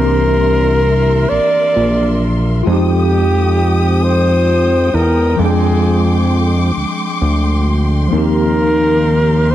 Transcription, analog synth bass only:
Already playing: C2
1.31 A#1
1.76 A#1
2.67 F2
4.94 E2
5.39 F2
6.77 D2
7.21 D2
8.12 D#2

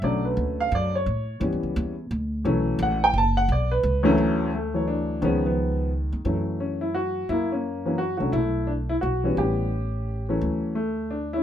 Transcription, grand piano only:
0.03 D3 F#3 A3 C#4 D5
0.25 B4
0.60 F5
0.75 D5
0.95 C#5
1.40 E3 G3 B3 C#4
2.45 E3 F#3 A3 C#4
2.83 F#5
3.04 G5
3.18 A5
3.37 F#5
3.52 D5
3.71 B4
4.03 D2 E3 F#3 A3 C#4
4.54 A3
4.74 E3 F#3 A3 C#5
4.88 D4
5.21 D#3 F3 G#3 B3 C#4
5.46 F3 B3
6.25 E3 F#3 A3 C#4
6.60 C#4
6.81 E4
6.95 F#4
7.29 A#3 E4
7.52 A#3 C#4
7.85 E3 F#3 A#3 C#4
7.98 F#4
8.17 D3 F#3 A3 C#4 F#4
8.32 A3 E4
8.67 D4
8.89 E4
9.01 F#4
9.23 E3 G3 B3 C#4
9.38 C#4 G4
10.29 E3 F#3 A3 C#4
10.75 A3
11.11 D4
11.33 C#4 E4

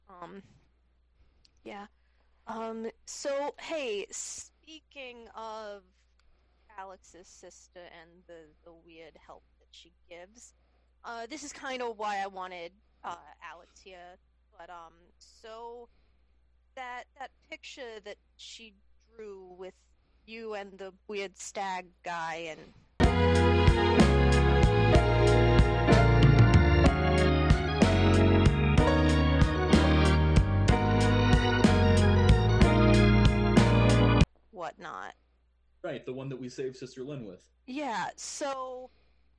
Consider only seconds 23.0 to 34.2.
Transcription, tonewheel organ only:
23.06 F3 G#3 B3 G#4
24.95 D#3 F3 F4 A#4
25.91 D3 F3
26.85 F#3 G#3 C#4 F5
27.20 D#4
27.52 F#4
27.67 G#4
27.83 G#3 A#3 E4 F#4
28.17 E4
28.78 C#4 D#4 A#4
29.03 D#4
29.07 C#4
29.39 D#4
29.55 F#4
29.69 G3 C#4 D#4 F4
30.01 G4
30.68 B3 F#4 A#4
31.33 B4
31.49 A#4
31.66 G#4
31.83 A#4
32.02 G#4
32.16 B4
32.31 A#4
32.49 F#4
32.65 G#3 D#4 F4
32.81 D#4
32.97 G#4
33.12 F4
33.57 G#3 B3 D4

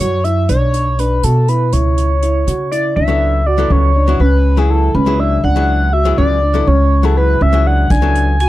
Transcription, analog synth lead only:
0.00 C#5
0.24 E5
0.49 C#5
0.99 B4
1.24 A4
1.49 B4
1.73 C#5
2.72 D5
2.96 E5
3.46 D5
3.72 C#5
4.20 B4
4.58 G#4
4.70 A4
4.95 B4
5.20 E5
5.44 F#5
5.93 E5
6.18 D5
6.67 C#5
7.05 A4
7.17 B4
7.42 E5
7.67 F#5
7.91 G#5
8.40 G#5

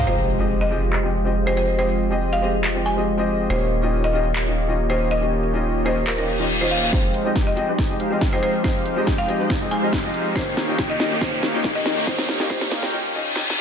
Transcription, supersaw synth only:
0.07 G#3 F4 G4 C5 D#5
3.50 A#3 F4 G4 C#5 D#5
6.93 G#3 D#4 G4 C5 F5
7.25 G#3 D#4 G4 C5 G5
7.68 G#3 D#4 G4 C5 D#5
8.00 G#3 D#4 G4 C5 F5
8.33 G#3 D#4 G4 C5 D#5
8.43 G#3 D#4 G4 C5 F5
8.64 G#3 D#4 G4 C5 F5
8.97 G#3 D#4 G4 C5 G5
9.40 G#3 D#4 G4 C5 D#5
9.71 G#3 D#4 G4 C5 F5
10.04 G#3 D#4 G4 C5 D#5
10.14 G#3 D#4 G4 C5 F5
10.36 A#3 D#4 G4 C#5 F5
10.69 A#3 D#4 G4 C#5 G5
11.11 A#3 D#4 G4 C#5 D#5
11.21 A#3 D#4 G4 C#5 F5
11.54 A#3 D#4 G4 C#5 G5
11.97 A#3 D#4 G4 C#5 D#5
12.07 A#3 D#4 G4 C#5 F5
12.40 A#3 D#4 G4 C#5 G5
12.50 A#3 D#4 G4 C#5 F5
12.83 A#3 D#4 G4 C#5 G5

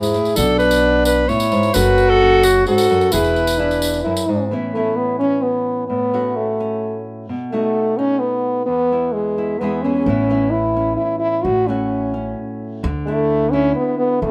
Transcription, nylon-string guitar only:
Already playing: G#2 E4 G#4
0.15 A2
0.38 B2 F#4
1.29 A2
1.52 G#2
1.74 F#2 A4
2.22 C#4
2.68 G#2
2.91 F#2
3.13 E2 G#4
3.60 E4
4.06 F#2
4.29 G#2
4.51 A2 E3 B3 C#4 E4
4.75 B3 C#4 E4
5.21 C#4
5.90 A2
6.14 A3 C#4 F#4
6.60 C#4
7.29 B2
7.52 A3 D#4 F#4
7.99 D#4
8.68 E2
8.92 B3 E4
9.38 E4
9.61 E2 G#3 B3 E4 G#4
9.84 B3 E4 G#4
10.06 A2 E3 B3 C#4 E4
10.30 B3 C#4 E4
10.76 C#4
11.46 A2
11.68 A3 C#4 F#4
12.14 C#4
12.83 D3
13.07 D4 E4
13.53 E4
14.23 E2

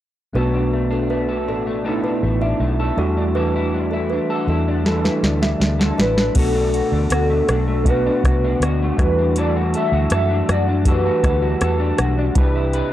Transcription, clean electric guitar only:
0.36 B2 A4
0.54 D4
0.73 A3
0.91 D4
1.10 A3
1.29 A4
1.48 D4
1.67 A3
1.85 B2 A4
2.04 D4
2.23 A3
2.42 D4
2.60 A3
2.80 A4
2.99 E3
3.17 D4
3.36 E3 A4
3.55 E4
3.74 D4
3.93 E4
4.13 D4
4.30 A4
4.49 E4
4.68 D4
4.87 E3 A4
5.04 E4
5.24 D4
5.42 E4
5.60 D4
5.79 A4
5.98 E4
6.17 D4
6.36 B2 F#4
6.55 D4
6.75 F#4
6.93 D4
7.11 F#4
7.30 A3
7.49 D4
7.68 A3
7.87 B2 F#4
8.06 D4
8.25 F#4
8.44 D4
8.63 F#4
8.82 A3
8.99 E3
9.19 D4
9.37 E3 A4
9.56 F#4
9.75 A4
9.93 F#4
10.11 A4
10.31 D4
10.50 F#4
10.69 D4
10.86 E3 A4
11.06 F#4
11.23 A4
11.42 F#4
11.62 A4
11.80 D4
11.99 F#4
12.19 D4
12.37 C3 B4
12.56 E4
12.74 B4

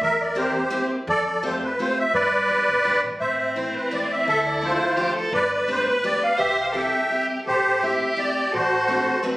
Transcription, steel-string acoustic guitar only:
0.35 A#3 C4 E4 G4
0.70 A#3 C4 E4 G4
1.43 A3 C4 F4 G4
1.79 A3 C4 F4 G4
2.49 G3 B3 D4 G4
2.84 G3 B3 D4 G4
3.56 E3 A3 C4 E4
3.91 E3 A3 C4 E4
4.62 F3 A3 D4 E4
4.97 F3 A3 D4 E4
5.67 A3 B3 D4 G4
6.03 A3 B3 D4 G4
6.74 G3 C4 E4 G4
7.10 G3 C4 E4 G4
7.83 A3 C4 E4 G4
8.16 A3 C4 E4 G4
8.88 A3 C4 D4 F#4
9.23 A3 C4 D4 F#4

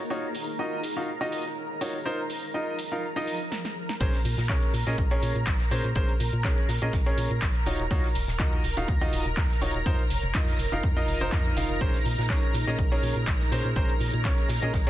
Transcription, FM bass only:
4.01 A#1
4.25 A#2
4.38 A#2
4.49 A#1
4.74 A#2
4.87 A#2
4.98 A#1
5.23 A#2
5.36 A#2
5.47 A#1
5.71 A#2
5.84 A#2
5.96 A#1
6.20 A#2
6.33 A#2
6.44 A#1
6.69 A#2
6.82 A#2
6.93 A#1
7.18 A#2
7.31 A#2
7.42 A#1
7.66 D#1
7.79 D#1
7.91 D#2
8.15 D#1
8.28 D#1
8.40 D#2
8.64 D#1
8.77 D#1
8.88 D#2
9.13 D#1
9.26 D#1
9.37 D#2
9.62 D#1
9.75 D#1
9.86 F2
10.10 F1
10.23 F1
10.35 F2
10.59 F1
10.72 F1
10.84 F2
11.08 F1
11.21 F1
11.32 F2
11.57 F1
11.70 F1
11.81 A#1
12.06 A#2
12.19 A#2
12.30 A#1
12.54 A#2
12.67 A#2
12.79 A#1
13.03 A#2
13.16 A#2
13.27 A#1
13.52 A#2
13.65 A#2
13.76 A#1
14.01 A#2
14.14 A#2
14.25 A#1
14.49 A#2
14.62 A#2
14.74 A#1

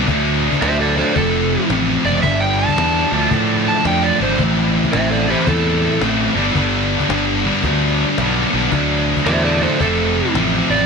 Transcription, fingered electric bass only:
0.08 D2
0.62 D2
1.16 F1
1.70 A1
2.04 F#1
2.23 G1
2.77 E2
3.12 D2
3.31 A2
3.85 F2
4.20 G#1
4.38 A1
4.93 A1
5.47 E2
6.01 A1
6.35 G1
6.55 G1
7.09 G1
7.63 D2
8.18 B1
8.53 B1
8.72 D2
9.26 E2
9.80 F1
10.34 A1
10.70 A1

